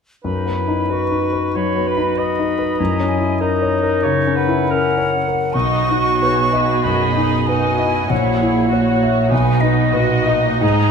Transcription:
0.24 1.52 F#2 soft
0.24 0.59 D#4 soft
0.24 1.57 B4 soft
0.24 0.94 B5 soft
0.46 0.81 B3 soft
0.57 0.91 E4 soft
0.68 1.04 D#4 soft
0.90 1.21 F#4 soft
0.90 1.25 B4 soft
0.90 1.58 C#6 soft
1.11 1.46 D#4 soft
1.22 2.81 F#4 soft
1.33 1.68 B4 soft
1.55 1.89 F#3 soft
1.55 1.89 C#5 soft
1.55 2.17 B5 soft
1.75 2.09 B3 soft
1.88 2.20 B4 soft
1.97 2.30 D#4 soft
2.18 2.51 B4 soft
2.18 3.41 D#5 soft
2.18 2.80 B5 soft
2.39 2.71 D#4 soft
2.59 2.79 B4 soft
2.79 4.01 F#2 soft
2.79 3.42 E4 soft
2.79 3.10 A#5 soft
3.00 3.33 C#4 soft
3.08 3.43 G#5 soft
3.19 3.53 E4 soft
3.40 4.70 D#4 soft
3.40 3.74 A#4 soft
3.40 4.05 D#5 soft
3.40 4.09 A#5 soft
3.62 3.96 C#5 soft
3.83 4.17 A#4 soft
4.03 4.39 C#3 soft
4.03 4.38 C#5 soft
4.27 4.63 C#4 soft
4.35 4.72 B4 soft
4.35 5.55 F#5 medium
4.48 4.87 E4 soft
4.71 5.12 C#4 soft
4.71 5.13 A#4 soft
4.71 5.16 A#4 soft
4.98 5.44 C#5 soft
5.28 5.54 A#4 soft
5.53 6.81 B1 soft
5.53 8.07 B2 soft
5.53 5.86 D#4 soft
5.53 6.17 F#4 soft
5.53 6.17 D#5 soft
5.53 6.85 C#6 medium
5.88 6.41 D#4 soft
5.88 6.83 F#4 soft
6.21 7.48 G#4 soft
6.21 6.72 B4 soft
6.21 6.53 C#5 soft
6.53 6.85 B4 soft
6.53 7.04 D#5 soft
6.84 7.36 F#2 soft
6.84 7.16 F#4 soft
6.84 7.47 D#5 soft
6.84 7.48 B5 soft
7.15 7.46 D#4 soft
7.15 7.67 D#4 soft
7.47 7.79 D#4 soft
7.47 8.10 F#4 soft
7.47 7.99 B4 soft
7.47 8.10 D#5 soft
7.47 8.11 G#5 medium
7.79 8.70 E4 soft
7.79 8.10 D#5 soft
8.10 9.28 A#1 soft
8.10 9.30 A#2 soft
8.10 8.41 F#4 soft
8.10 8.70 C#5 soft
8.10 9.29 F#5 soft
8.39 8.90 E4 soft
8.39 8.71 G#4 soft
8.71 9.31 F#4 soft
8.71 9.91 F#4 soft
8.71 9.30 C#5 soft
8.71 9.21 C#5 soft
9.03 9.32 E5 soft
9.30 9.91 B1 soft
9.30 9.93 B2 soft
9.30 9.92 D#4 soft
9.30 9.93 B4 soft
9.30 9.62 G#5 medium
9.60 10.13 D#4 soft
9.60 10.64 D#5 soft
9.92 10.63 A#2 soft
9.92 10.27 F#4 soft
9.92 10.61 F#4 soft
9.92 10.49 B4 soft
9.92 10.61 D#5 soft
10.26 10.90 D#4 soft
10.26 10.62 D#5 soft
10.61 10.90 G#2 soft
10.61 10.90 G#4 soft
10.61 10.90 D#5 soft
10.61 10.90 A#5 medium

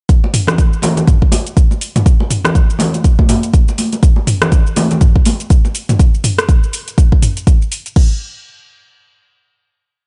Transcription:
0.09 kick loud
0.09 closed hi-hat soft
0.09 shaker medium
0.24 muted conga medium
0.34 mid tom medium
0.34 open hi-hat loud
0.34 shaker medium
0.47 cross-stick medium
0.47 closed hi-hat medium
0.47 low conga loud
0.47 shaker soft
0.58 kick loud
0.58 closed hi-hat soft
0.58 muted conga soft
0.58 shaker medium
0.73 shaker soft
0.82 open hi-hat medium
0.82 muted conga medium
0.82 high conga loud
0.82 low conga loud
0.82 shaker medium
0.97 closed hi-hat medium
0.97 low conga medium
0.97 shaker soft
1.07 kick loud
1.07 closed hi-hat soft
1.07 mid tom medium
1.07 muted conga soft
1.07 shaker medium
1.22 kick medium
1.32 open hi-hat loud
1.32 muted conga medium
1.32 high conga loud
1.32 shaker medium
1.47 closed hi-hat medium
1.47 shaker soft
1.57 kick loud
1.57 closed hi-hat soft
1.57 shaker medium
1.71 muted conga soft
1.71 shaker soft
1.81 open hi-hat medium
1.81 shaker medium
1.96 closed hi-hat medium
1.96 mid tom medium
1.96 muted conga medium
1.96 shaker soft
2.06 kick loud
2.06 closed hi-hat soft
2.06 shaker medium
2.20 muted conga medium
2.31 mid tom medium
2.31 open hi-hat loud
2.31 shaker loud
2.45 cross-stick medium
2.45 closed hi-hat medium
2.45 low conga loud
2.45 shaker soft
2.55 kick loud
2.55 closed hi-hat soft
2.55 muted conga soft
2.55 shaker medium
2.70 shaker soft
2.79 open hi-hat medium
2.79 muted conga medium
2.79 high conga loud
2.79 low conga loud
2.79 shaker medium
2.94 closed hi-hat medium
2.94 high conga medium
2.94 shaker soft
3.04 kick loud
3.04 closed hi-hat soft
3.04 muted conga soft
3.04 shaker medium
3.19 kick medium
3.19 high conga medium
3.29 mid tom medium
3.29 open hi-hat medium
3.29 muted conga medium
3.29 high conga loud
3.29 shaker loud
3.43 closed hi-hat medium
3.43 shaker soft
3.53 kick loud
3.53 closed hi-hat soft
3.53 shaker medium
3.68 muted conga soft
3.68 shaker soft
3.78 open hi-hat medium
3.78 high conga medium
3.78 shaker medium
3.93 closed hi-hat medium
3.93 muted conga soft
3.93 shaker soft
4.03 kick loud
4.03 closed hi-hat soft
4.03 shaker medium
4.16 muted conga soft
4.27 mid tom medium
4.27 open hi-hat medium
4.27 shaker loud
4.42 cross-stick medium
4.42 closed hi-hat medium
4.42 low conga loud
4.42 shaker soft
4.52 kick loud
4.52 closed hi-hat soft
4.52 muted conga soft
4.52 shaker medium
4.67 shaker soft
4.76 open hi-hat medium
4.76 muted conga medium
4.76 high conga loud
4.76 low conga loud
4.76 shaker loud
4.91 closed hi-hat medium
4.91 low conga medium
4.91 shaker soft
5.01 kick loud
5.01 closed hi-hat soft
5.01 mid tom medium
5.01 muted conga soft
5.01 shaker medium
5.16 kick medium
5.25 open hi-hat medium
5.25 muted conga soft
5.25 high conga loud
5.25 shaker loud
5.40 closed hi-hat medium
5.40 shaker soft
5.50 kick loud
5.50 closed hi-hat soft
5.50 shaker medium
5.65 muted conga soft
5.65 shaker soft
5.75 open hi-hat medium
5.75 shaker loud
5.89 closed hi-hat medium
5.89 mid tom medium
5.89 muted conga soft
5.89 shaker soft
5.99 kick loud
5.99 closed hi-hat soft
5.99 shaker medium
6.14 shaker soft
6.24 mid tom loud
6.24 open hi-hat medium
6.24 shaker loud
6.39 cross-stick medium
6.39 closed hi-hat medium
6.39 shaker soft
6.49 kick loud
6.49 closed hi-hat soft
6.49 shaker medium
6.63 shaker soft
6.73 open hi-hat medium
6.73 shaker loud
6.88 closed hi-hat medium
6.88 shaker soft
6.98 kick loud
6.98 closed hi-hat soft
6.98 shaker medium
7.12 kick medium
7.22 mid tom medium
7.22 open hi-hat medium
7.22 shaker loud
7.37 closed hi-hat medium
7.37 shaker soft
7.47 kick loud
7.47 closed hi-hat soft
7.47 shaker medium
7.62 shaker soft
7.72 open hi-hat medium
7.72 shaker medium
7.86 closed hi-hat medium
7.86 shaker soft
7.96 kick loud
7.96 crash medium

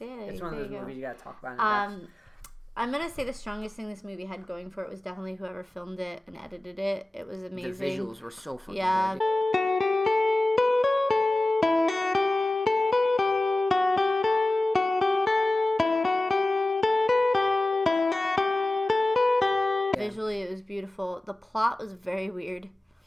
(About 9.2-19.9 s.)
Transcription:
9.20 9.51 A4 medium
9.54 9.80 F#4 loud
9.81 10.07 G4 medium
10.06 10.55 A4 medium
10.58 10.84 B4 medium
10.84 11.10 C#5 medium
11.11 11.60 A4 medium
11.63 11.88 E4 loud
11.88 12.14 F#4 medium
12.15 12.64 G4 medium
12.67 12.92 A4 medium
12.93 13.18 B4 medium
13.19 13.68 G4 medium
13.71 13.97 F#4 loud
13.97 14.23 G4 medium
14.24 14.72 A4 medium
14.76 15.01 F#4 medium
15.02 15.27 G4 medium
15.27 15.76 A4 medium
15.80 16.04 E4 loud
16.05 16.30 F#4 medium
16.31 16.80 G4 medium
16.83 17.09 A4 medium
17.09 17.34 B4 medium
17.35 17.83 G4 medium
17.86 18.12 E4 loud
18.12 18.37 F#4 medium
18.38 18.87 G4 medium
18.90 19.16 A4 medium
19.16 19.41 B4 medium
19.42 19.91 G4 medium

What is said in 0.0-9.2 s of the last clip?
Yeah, it's one of those you movies you gotta talk about in depth. Um, I'm gonna say the strongest thing this movie had going for it was definitely whoever filmed it and edited it. It was amazing. the visuals were so fucking yeah, good.